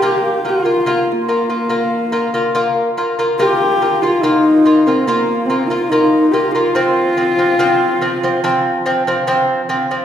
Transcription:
X:1
M:4/4
L:1/16
Q:1/4=72
K:none
V:1 name="Horsehead fiddle"
G2 F3 _B,8 z3 | G3 F _E3 C _B,2 C F E2 G F- | F8- F3 z4 z |]
V:2 name="Lute"
[_B,F]2 [B,F] [B,F] [B,F]2 [B,F] [B,F] [B,F]2 [B,F] [B,F] [B,F]2 [B,F] [B,F] | [_B,F]2 [B,F] [B,F] [B,F]2 [B,F] [B,F] [B,F]2 [B,F] [B,F] [B,F]2 [B,F] [B,F] | [F,C]2 [F,C] [F,C] [F,C]2 [F,C] [F,C] [F,C]2 [F,C] [F,C] [F,C]2 [F,C] [F,C] |]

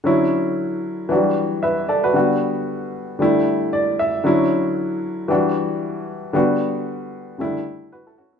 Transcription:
X:1
M:4/4
L:1/16
Q:"Swing 16ths" 1/4=114
K:D
V:1 name="Grand piano"
z12 [Be]2 [Ad] [FB]- | [FB] z8 z3 d2 e2 | z16 | z12 [FB] [EA] [CF] [B,E] |]
V:2 name="Grand piano" clef=bass
[D,F,CE]8 [E,F,G,DF]8 | [D,G,B,F]8 [D,G,A,E]8 | [D,F,CE]8 [E,G,DF]8 | [D,G,B,F]8 [C,D,G,A,E]8 |]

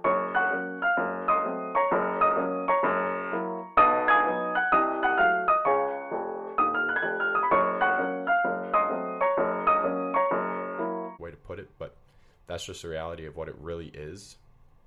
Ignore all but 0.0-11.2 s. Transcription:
X:1
M:4/4
L:1/16
Q:"Swing" 1/4=129
K:F#
V:1 name="Upright piano"
[cc']2 [fc'f']4 [ee']4 [d=c'd']4 [^ca^c']2- | [cac']2 [dd']4 [cac']8- [cac']2 | [dd']2 [gd'g']4 [ff']2 [_e_e']2 [_g_g']2 [^e^e']2 [_e_e']2 | [cgc']8 d' e' f' g' f' e' d' b |
[cc']2 [fc'f']4 [ee']4 [d=c'd']4 [^ca^c']2- | [cac']2 [dd']4 [cac']8- [cac']2 |]
V:2 name="Upright piano" clef=bass
[F,,,F,,]4 [F,A,C]4 [F,,,F,,]4 [F,=A,=C]4 | [F,,,F,,]4 [F,A,C]4 [F,,,F,,]4 [F,A,=E]4 | [B,,,B,,]4 [F,B,D]4 [=C,,=C,]4 [_G,=A,_G]4 | [C,,C,]4 [E,,,E,,]4 [D,,,D,,]4 [E,,,E,,]4 |
[F,,,F,,]4 [F,A,C]4 [F,,,F,,]4 [F,=A,=C]4 | [F,,,F,,]4 [F,A,C]4 [F,,,F,,]4 [F,A,=E]4 |]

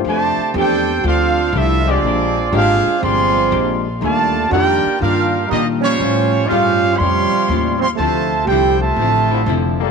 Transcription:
X:1
M:4/4
L:1/8
Q:"Swing" 1/4=121
K:F
V:1 name="Trumpet section"
[Gcda]2 [DAcg]2 [DAcf]2 [CFAe] [CF_Ad]- | [CF_Ad]2 [DAcf]2 [Adfc']3 z | [Gdfa]2 [FBdg]2 [DGBf]2 [B,FG_e] [G,Fc_d]- | [G,Fc_d]2 [^CG^B^e]2 [G^ce^b]3 [Gceb] |
[Fcea]2 [EAcg] [Fcea]4 z |]
V:2 name="Upright piano"
[A,DFGc]2 z6 | z8 | z8 | z8 |
z8 |]
V:3 name="Hollow-body jazz guitar"
[F,A,DG] z [F,A,DG] z [F,A,DG] z [F,A,DG] z | [B,,_A,DG] z [B,,A,DG] z [B,,A,DG] z [B,,A,DG] z | [_E,G,DF] z [E,G,DF] z [E,G,DF] z [E,G,DF] z | [A,,G,^C^E] z [A,,G,CE] z [A,,G,CE] z [A,,G,CE] z |
[D,F,CE] z [D,F,CE] z [D,F,CE] z [D,F,CE] z |]
V:4 name="Trombone section"
z6 z [D,_A,CG] | z2 [D,_A,CG] z4 z | z2 [_E,G,DF] z4 z | z2 [^C,G,A,^E] z4 z |
z4 z [D,F,CE] z [G,B,FA] |]
V:5 name="Trombone section"
[C,D,A,]2 [CDG]2 [CDF]2 E [F,_A,D]- | [F,_A,D]2 [A,DF]2 [F,A,C]3 z | [B,,D,A,]2 [B,DG]2 [B,DF]2 [G,B,_E] [F,G,_D]- | [F,G,_D]2 [G,^C^E]2 [^B,,^E,G,]3 [E,G,^B,] |
[C,F,A,]2 G [C,F,A,]4 z |]
V:6 name="Upright bass" clef=bass
F,, z E,,2 D,,2 C,,2 | B,,,2 _A,,, z G,,,2 B,,,2 | _E,,2 F,, z G,,2 B,,2 | A,,2 G,,2 ^E,, z _E,,2 |
D,,2 C,,2 A,,,2 F,,,2 |]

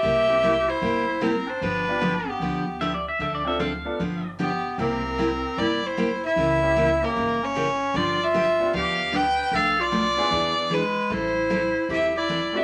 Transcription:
X:1
M:4/4
L:1/16
Q:"Swing" 1/4=152
K:Gmix
V:1 name="Pedal steel guitar"
z16 | z12 (3e2 d2 e2 | (3e2 d2 e2 f6- f z4 z | z16 |
z16 | z16 | z16 | z16 |]
V:2 name="Fiddle"
e6 c6 _B2 c2 | B6 G6 z4 | z12 G4 | _B8 d2 c4 e2- |
e6 ^A4 ^c6 | d2 e6 f4 g4 | f2 d8- d2 B4 | c8 e2 d4 e2 |]
V:3 name="Clarinet"
G6 E6 C2 D2 | D6 B,6 z4 | z12 B,4 | C8 E2 E4 E2- |
E6 ^A,4 ^C6 | F2 F6 G4 B4 | A2 F6 z4 ^G,4 | E8 G2 E4 G2 |]
V:4 name="Upright piano"
z2 [_B,CEG]2 z12 | z2 [B,DFG]2 z12 | z2 [CDFA]2 z2 [B,DFA]2 z8 | [_B,CEG]8- [B,CEG]2 z6 |
z2 [^A,^CEG]2 z2 [A,CEG]2 z8 | z6 [B,DFG]6 z4 | z6 [B,DE_A]6 z4 | z12 z2 [A,CD^F]2 |]
V:5 name="Steel-string acoustic guitar"
[C,G,_B,EG]2 z2 [C,G,B,EG]2 z2 [C,G,B,EG]2 z2 [C,G,B,EG]2 z2 | [D,F,B,DG]2 z2 [D,F,B,DG]2 z2 [D,F,B,DG]2 z2 [D,F,B,DG]2 z2 | [D,F,CDA]2 z2 [D,F,CDA]2 z2 [D,F,B,DG]2 z2 [D,F,B,DG]2 z2 | [C,G,_B,EG]2 z2 [C,G,B,EG]2 z2 [C,G,B,EG]2 z2 [C,G,B,EG]2 z2 |
[^C,E,^A,^CG]2 z2 [C,E,A,CG]2 z2 [C,E,A,CG]2 z2 [C,E,A,CG]2 z2 | [D,F,B,DG]2 z2 [D,F,B,DG]2 z2 [D,F,B,DG]2 z2 [D,F,B,DG]2 z2 | [B,,F,A,DA]2 z2 [B,,F,A,DA]2 z2 [E,B,D^G]2 z2 [E,B,DG]2 z2 | [E,G,CEA]2 z2 [E,G,CEA]2 z2 [E,G,CEA]2 z2 [E,G,CEA]2 z2 |]
V:6 name="Upright bass" clef=bass
C,,8 G,,,8 | G,,,8 D,,8 | D,,8 G,,,8 | C,,8 G,,,8 |
^C,,8 G,,,8 | G,,,8 D,,8 | B,,,8 E,,8 | A,,,8 E,,,8 |]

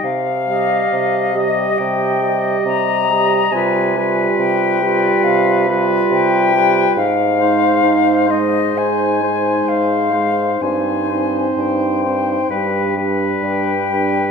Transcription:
X:1
M:4/4
L:1/8
Q:1/4=68
K:Cm
V:1 name="Flute"
f3 e g2 b2 | a2 g2 f z g2 | f3 e a2 f2 | a2 g3 z g2 |]
V:2 name="Oboe"
z e2 e2 e2 e | =B B2 B2 B2 B | z c2 c2 c2 c | c c2 c =B B2 B |]
V:3 name="Clarinet"
z G2 G2 G2 G | F F2 F2 F2 F | z E2 E2 E2 E | E E2 E D D2 D |]
V:4 name="French horn" clef=bass
z G,2 G,2 G,2 G, | G, G,2 G,2 G,2 G, | z A,2 A,2 A,2 A, | C C2 C G, G,2 G, |]
V:5 name="Bassoon" clef=bass
C,2 C,2 C,2 C,2 | C,2 C,2 C,2 C,2 | A,,2 A,,2 A,,2 A,,2 | G,,2 G,,2 G,,2 G,,2 |]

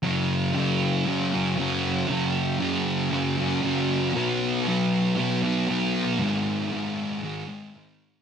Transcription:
X:1
M:4/4
L:1/8
Q:1/4=117
K:B
V:1 name="Distorted electric guitar" clef=bass
[F,,C,F,]2 [F,,C,F,]2 [F,,C,F,] [C,F,] [F,,C,F,]2 | [F,,C,F,]2 [F,,C,F,]2 [F,,C,F,] [C,F,] [F,,C,F,]2 | [B,,F,B,]2 [B,,F,B,]2 [B,,F,B,] [F,B,] [B,,F,B,]2 | [G,,D,G,]2 [G,,D,G,]2 [G,,D,G,] [D,G,] [G,,D,G,]2 |]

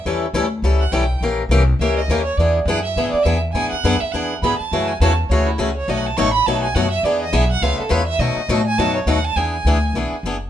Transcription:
X:1
M:4/4
L:1/8
Q:"Swing" 1/4=206
K:Emix
V:1 name="Violin"
z4 z f =g2 | z4 e ^d2 c | d z f e2 d e z | g f2 e f z b a- |
a g a z c E G c | (3^d f a c' b a g f e | d ^d e f ^e A c =e | ^d3 g a c f a |
g6 z2 |]
V:2 name="Steel-string acoustic guitar"
[E,=G,CEA] z [E,G,CEA] z [E,G,CEA] z [E,G,CEA] z | [E,^A,C=G^A] z [E,A,CGA] z [E,A,CGA] z [E,A,CGA] z | [E,B,DG] z [E,B,DG] z [E,B,DG] z [E,B,DG] z | [E,B,DG] z [E,B,DG] z [E,B,DG] z [E,B,DG] z |
[C,E,A,CF] z [C,E,A,CF] z [C,E,A,CF] z [C,E,A,CF] z | [B,,F,A,^DF] z [B,,F,A,DF] z [B,,F,A,DF] z [B,,F,A,DF] z | [E,B,DG] z [E,B,DG] z [C,A,B,^EB] z [C,A,B,EB] z | [B,,F,A,^DF] z [B,,F,A,DF] z [B,,F,A,DF] z [B,,F,A,DF] z |
[E,B,DG] z [E,B,DG] z [E,B,DG] z [E,B,DG] z |]
V:3 name="Upright bass" clef=bass
E,,2 D,,2 C,,2 B,,,2 | ^A,,,2 =C,,2 ^C,,2 ^D,,2 | E,,2 F,,2 G,, z E,,2 | G,, z F,, z E,,2 G,, z |
F,,2 E,,2 D,,2 C,,2 | B,,,2 A,,,2 B,,,2 F,,2 | E,,2 B,,,2 C,, z E,,2 | B,, z A,,2 F,,2 ^D,,2 |
E,,2 D,,2 B,,, z F,,,2 |]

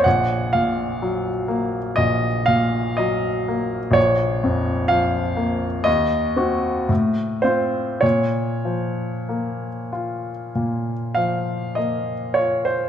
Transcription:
X:1
M:4/4
L:1/16
Q:1/4=59
K:Bbm
V:1 name="Grand piano"
g2 f6 e2 f2 e4 | d4 f4 e6 c2 | d8- d2 f2 e2 d c |]
V:2 name="Grand piano" clef=bass
B,,,2 B,,2 G,2 B,2 B,,,2 B,,2 G,2 B,2 | B,,,2 F,,2 F,2 B,2 E,,2 [CG]2 =A,,2 [CF]2 | B,,2 F,2 B,2 F2 B,,2 F,2 B,2 F2 |]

